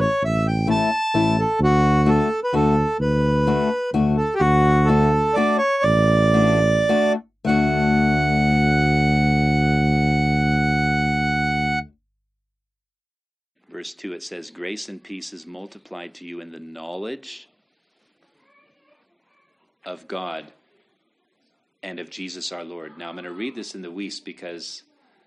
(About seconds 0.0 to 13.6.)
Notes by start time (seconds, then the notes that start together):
0.00 C#5
0.22 A1 E5
0.47 G5
0.67 A3 C#4 E4 A5
1.14 A1 A3 C#4 E4
1.39 A4
1.60 D2 F#4
2.06 A3 D4 F#4 A4
2.44 B4
2.53 D2 A3 D4 F#4 A4
3.00 D2 B4
3.47 A3 D4 F#4
3.93 D2 A3 D4 F#4
4.17 A4
4.35 G4
4.40 D2 F#4
4.85 A3 D4 A4
4.89 F#4
5.34 A3 D4 F#4 D5
5.58 C#5
5.83 A1 D5
6.34 A3 D4 F#4
6.89 A3 D4 F#4
7.44 D2 A3 D4 F#5
7.49 F#4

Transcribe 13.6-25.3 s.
verse 2 it says grace and peace is multiplied to you in the knowledge of God and of Jesus our Lord. Now I'm going to read this in the Wuest because